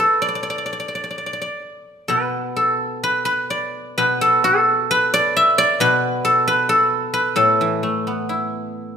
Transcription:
Already playing: F#3 E4 F#4 B4
0.00 A4
0.22 D5
0.29 D5
0.35 D5
0.43 D5
0.50 D5
0.58 D5
0.66 D5
0.73 D5
0.80 D5
0.88 D5
0.95 D5
1.04 D5
1.11 D5
1.18 D5
1.26 D5
1.33 D5
1.42 D5
2.08 B2 B4
2.56 A4
3.04 B4
3.25 B4
3.50 D5
3.98 B2 B4
4.21 A4
4.44 A4
4.91 B4
5.14 D5
5.37 E5
5.58 D5
5.80 B2 B4
6.25 A4
6.48 B4
6.69 A4
7.14 B4
7.36 A2 A4
7.61 E3
7.83 A3
8.07 B3
8.29 E4

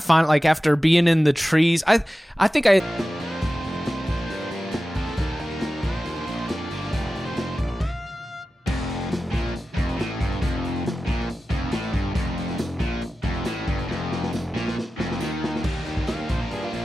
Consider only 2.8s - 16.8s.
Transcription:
Already playing: A#2 F3 A#3 D4
2.80 A#1 D4 F4 F5
2.98 F2 A#2 F3 A#3 D4 F4 D5, snare, closed hi-hat
3.20 F2 A#2 F3 A#3 D4 F4 C5, closed hi-hat
3.30 A#3 D4 F4
3.42 F1 F2 C3 F3 A3 C4 F4, kick, closed hi-hat
3.64 F1, closed hi-hat
3.72 F3 A3 C4 F4
3.85 C2 F2 C3 F3 A3 C4 F4, snare, closed hi-hat
4.06 A#1 A#2 F3 A#3 D4 F4, kick, closed hi-hat
4.18 A#3 D4 F4
4.30 G2, closed hi-hat
4.40 A#3 D4 F4
4.51 G2 F3 A#3 D4 F4, closed hi-hat
4.71 F2 A#2 F3 A#3 D4 F4, snare, closed hi-hat
4.95 A#2 F3 A#3 D4 F4 A4, kick, closed hi-hat
5.06 A#3 D4 F4, snare
5.17 D#2 D#3 G3 A#3 D#4 G4, kick, closed hi-hat
5.40 D#2 A#4, closed hi-hat
5.50 A#3 D#4 G4
5.61 D#2 D#3 A#3 D#4 G4, snare, closed hi-hat
5.82 A#1 A#2 F3 A#3 D4 F4 C5, kick, closed hi-hat
5.95 D4 F4
6.05 D#2, closed hi-hat
6.16 A#3 D4 F4
6.27 A#1 F3 A#3 D4 F4, closed hi-hat
6.48 F2 A#2 F3 A#3 D4 F4 D5, snare, closed hi-hat
6.70 G1 A#2 F3 A#3 D4 F4, closed hi-hat
6.81 A#3 D4 F4, snare
6.91 F1 F2 C3 F3 A3 C4 F4 D5, kick, closed hi-hat
7.15 F1, closed hi-hat
7.25 F3 A3 C4 F4 C5
7.36 F1 F2 C3 F3 A3 C4 F4, snare, closed hi-hat
7.58 A#1 F3 A#3 D4 F4 D5, kick, closed hi-hat
7.69 A#3 D4 F4
7.80 F5, kick, crash
8.66 F1 F2, kick, crash
8.90 closed hi-hat
9.01 closed hi-hat
9.10 F1 F2, snare, closed hi-hat
9.31 A#1 A#2, kick, closed hi-hat
9.46 snare
9.53 muted distorted electric guitar stroke, muted overdriven electric guitar stroke, muted picked electric bass stroke, closed hi-hat
9.74 F1 F2, kick, closed hi-hat
9.89 closed hi-hat
9.96 A1 A2, closed hi-hat
10.01 snare
10.19 G1 G2, kick, closed hi-hat
10.32 closed hi-hat
10.41 F1 F2, kick, closed hi-hat
10.65 closed hi-hat
10.76 closed hi-hat
10.84 F1 F2, snare, closed hi-hat
10.97 closed hi-hat
11.06 A#1 A#2, kick, closed hi-hat
11.21 snare
11.28 muted distorted electric guitar stroke, muted overdriven electric guitar stroke, muted picked electric bass stroke, closed hi-hat
11.40 closed hi-hat
11.50 F1 F2, kick, closed hi-hat
11.72 A1 A2, snare, closed hi-hat
11.84 closed hi-hat
11.92 G1 G2, kick, closed hi-hat
12.14 F1 F2, kick, closed hi-hat
12.38 snare, closed hi-hat
12.48 snare, closed hi-hat
12.58 F1 F2, snare, closed hi-hat, tambourine
12.69 closed hi-hat
12.79 A#1 A#2, kick, closed hi-hat
13.02 muted distorted electric guitar stroke, muted overdriven electric guitar stroke, muted picked electric bass stroke, closed hi-hat
13.23 F1 F2, kick, closed hi-hat
13.34 closed hi-hat
13.45 A1 A2, snare, closed hi-hat, tambourine
13.68 G1 G2, kick, closed hi-hat
13.79 closed hi-hat
13.88 F1 F2, snare
14.12 snare
14.23 snare
14.32 F1 F2, snare, tambourine
14.54 A#1 A#2, snare
14.68 snare
14.76 muted overdriven electric guitar stroke, muted picked electric bass stroke, muted distorted electric guitar stroke, snare
14.99 F1 F2, snare
15.11 snare
15.20 D#2 D#3, snare, tambourine
15.44 snare
15.55 snare
15.64 D#2 D#3 G3 A#3 D#4 G4, kick, crash
15.85 D#2 D#3 A#3 D#4 G4, snare, closed hi-hat
15.97 kick
16.07 D#2 D#3 A#3 D#4 G4 F5, snare, closed hi-hat
16.19 A#3 D#4 G4
16.29 A#1 A#2 F3 A#3 D4 F4 C5, kick, closed hi-hat
16.41 A#4
16.51 G2 G#4, closed hi-hat
16.62 A#3 D4 F4
16.73 A#1 F3 A#3 D4 F4, closed hi-hat

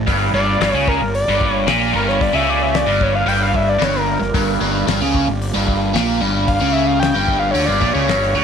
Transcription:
0.07 G1 G2 A#3 F4 G4, kick, open hi-hat
0.33 G1 G2 D5
0.60 G1 G2, snare, open hi-hat
0.70 C#2 C#3 C#5
0.88 A#4, kick
1.00 G1 G2
1.15 D5, open hi-hat
1.27 G1 G2
1.41 kick
1.51 C#5
1.66 A#1 A#2, snare, open hi-hat
1.93 G1 G2 A#4
2.08 C#5, snare
2.21 D5, kick, open hi-hat
2.33 C#2 C#3 E5
2.49 D5
2.63 E5
2.74 D5, snare, open hi-hat
2.86 G1 G2
3.01 C#5, kick
3.15 F5
3.26 G1 G2 G5, open hi-hat
3.42 F5
3.54 E5, kick
3.69 D5
3.78 G1 G2, snare, open hi-hat
3.83 C#5
3.96 A#4, snare
4.19 G1 G2, snare
4.34 G1 G2, kick, open hi-hat
4.60 G1 G2
4.87 G1 G2, snare, open hi-hat
5.00 C#2 C#3
5.15 kick
5.27 G1 G2
5.42 open hi-hat
5.54 G1 G2
5.68 kick
5.94 A#1 A#2, snare, open hi-hat
6.20 G1 G2
6.48 F5, kick, open hi-hat
6.60 C#2 C#3
6.73 E5
6.86 F5
7.00 G5, snare, open hi-hat
7.13 G1 G2 G5
7.28 kick
7.39 F5
7.51 D3 C#5
7.55 D2, open hi-hat
7.65 G1 G2 D5
7.81 A#1 A#2, kick
7.93 C#2 C#3 C#5
8.08 G1 G2, snare, open hi-hat
8.23 snare
8.33 D2 D3

